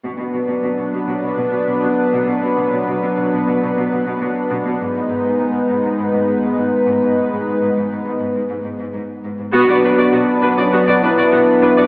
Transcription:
X:1
M:4/4
L:1/16
Q:1/4=101
K:Bdor
V:1 name="Viola section"
z16 | z16 | z16 | z16 |
[B,F] [Fd] [DB] [Fd] [B,F] z [DB] [Fd] [B,F] [Fd] [DB] [Fd] [B,F] z [DB] [Fd] |]
V:2 name="French horn section"
z16 | z16 | z16 | z16 |
F4 D3 C B,2 E6 |]
V:3 name="Analog synth pad"
[F,B,DB]16- | [F,B,DB]16 | [G,B,^DB]16- | [G,B,^DB]16 |
[F,B,DB]16 |]
V:4 name="Cello section" clef=bass
B,, B,, B,, B,, B,, B,, B,, B,, B,, B,, B,, B,, B,, z B,, B,, | B,, B,, B,, B,, B,, B,, B,, B,, B,, B,, B,, B,, B,, z B,, B,, | G,, G,, G,, G,, G,, G,, G,, G,, G,, G,, G,, G,, G,, z G,, G,, | G,, G,, G,, G,, G,, G,, G,, G,, G,, G,, G,, G,, G,, z G,, G,, |
B,, B,, B,, B,, B,, z B,, B,, B,, B,, B,, B,, B,, z B,, B,, |]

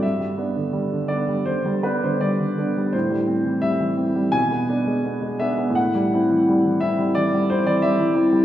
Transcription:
X:1
M:4/4
L:1/16
Q:1/4=85
K:Ador
V:1 name="Grand piano"
e6 d2 c2 B c d4 | c4 e4 ^g6 e2 | f6 e2 d2 c d e4 |]
V:2 name="Grand piano" clef=bass
G,, G, [B,D] D, G, D, [B,D] G, D, G, [B,D] D, G, D, [B,D] G, | A,, G, C E, G, E, C G, B,, B, [B,D] ^G, B, G, [B,D] B, | A,, G, [CE] E, G, E, [CE] G, E, G, [CE] E, G, E, [CE] G, |]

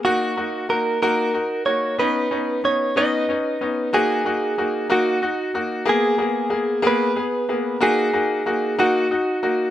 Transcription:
X:1
M:6/8
L:1/8
Q:3/8=62
K:Ebm
V:1 name="Clean electric guitar"
G2 B B2 d | =B2 ^c [B^d]3 | A3 G3 | A3 c3 |
A3 G3 |]
V:2 name="Grand piano"
[B,EG] [B,EG] [B,EG] [B,EG] [EG] [B,EG] | [=B,^C^D] [B,CD] [B,CD] [B,CD] [CD] [B,CD] | [B,EG] [B,EG] [B,EG] [B,EG] [EG] [B,EG] | [B,CA] [B,CA] [B,CA] [B,CA] [CA] [B,CA] |
[B,EG] [B,EG] [B,EG] [B,EG] [EG] [B,EG] |]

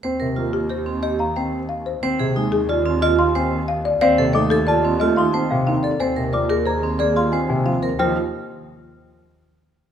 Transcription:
X:1
M:6/4
L:1/8
Q:1/4=181
K:Eb
V:1 name="Celesta"
z6 z b z4 | z6 z c' z4 | f z d' z =a z2 c' z f z2 | a z d' z b z2 c' z a z2 |
g z8 z3 |]
V:2 name="Marimba"
z3 G c z e f g z f c | z3 A d z e f a z f d | d z e =A d z e f =a z f d | c z d A c z d f a z f c |
c z8 z3 |]
V:3 name="Vibraphone"
c B F z G C G z c z3 | c A E z F C F z c z3 | c =A E A F C F E c z C A | c B F B A C A F c z C B |
F z8 z3 |]
V:4 name="Grand piano"
C C, B, z4 z C z3 | C C, A, z4 z C z3 | C C, =A, z3 A, z C C, E, z | C C, B, z3 B, z C C, F, z |
F, z8 z3 |]
V:5 name="Double bass section" clef=bass
E,,12 | E,,12 | E,,12 | E,,12 |
E,, z8 z3 |]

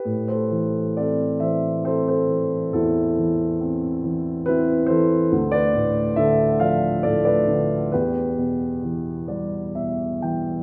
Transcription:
X:1
M:3/4
L:1/16
Q:1/4=68
K:Am
V:1 name="Grand piano"
[GB] [Ac]3 [Ad]2 [ce]2 [Ac] [Ac]3 | [EA]8 [EB]2 [Ac]2- | [Ac] [Bd]3 [Ae]2 [df]2 [Ad] [Bd]3 | [GB]8 z4 |]
V:2 name="Grand piano" clef=bass
A,,2 E,2 C2 E,2 C2 E,2 | E,,2 E,2 C2 E,2 C2 E,2 | D,,2 A,,2 D,2 F,2 A,,2 D,2 | E,,2 B,,2 E,2 [G,d]2 [B,,e]2 [E,g]2 |]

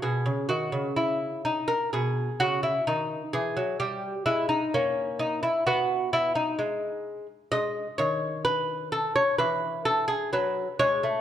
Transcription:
X:1
M:4/4
L:1/16
Q:1/4=64
K:B
V:1 name="Lute"
G2 F2 E2 D A G2 F E D2 G2 | =G2 E D _D2 ^D E F2 E D z4 | [K:E] d2 c2 B2 A c B2 A G B2 c2 |]
V:2 name="Lute" clef=bass
B,, C, D, C,4- C, B,,2 C,2 D,2 E, F, | =G,2 ^G,2 _B,4 =B,4 G,4 | [K:E] G,2 D,6 E,4 F,2 G, A, |]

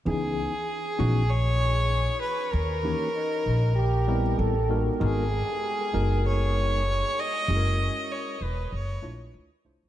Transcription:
X:1
M:4/4
L:1/16
Q:"Swing 16ths" 1/4=97
K:C#dor
V:1 name="Fiddle"
G8 c6 B2 | A12 z4 | G8 c6 d2- | d4 c2 B2 c4 z4 |]
V:2 name="Trombone"
z16 | z4 D4 =G4 =A3 z | z16 | z16 |]
V:3 name="Tine electric piano"
[E,B,CDG]2 z4 [E,B,CDF]2 z8 | z2 [E,A,CD=G]2 z6 [=G,B,^B,EA]2 z2 [^G,=B,DFA]2 | [G,B,DFA]2 z4 [G,B,DFA]6 z4 | [G,CEFGA]6 z4 [=A,=DE^Ec]2 z2 [A,D=E=F=c]2 |]
V:4 name="Upright bass" clef=bass
C,,3 z3 A,,,6- A,,, z3 | D,,3 z3 A,,,6 =A,,,4 | G,,,3 z3 F,,,6- F,,, z3 | F,,,3 z3 E,,,2 F,,,2 A,,,2 =D,, z =C,, ^C,, |]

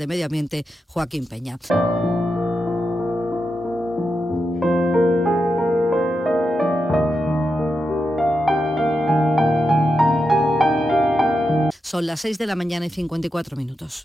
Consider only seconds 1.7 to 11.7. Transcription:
X:1
M:4/4
L:1/16
Q:1/4=48
K:Eb
V:1 name="Upright piano"
d8- d c B A B c e d | e4 f g f a g a b a g f g2 |]
V:2 name="Upright piano"
B,,, F, B, F B, F B, F, F,, F, B, F B, F B, F, | E,, E, B, G E G B, E, B,, E, B, G E G B, E, |]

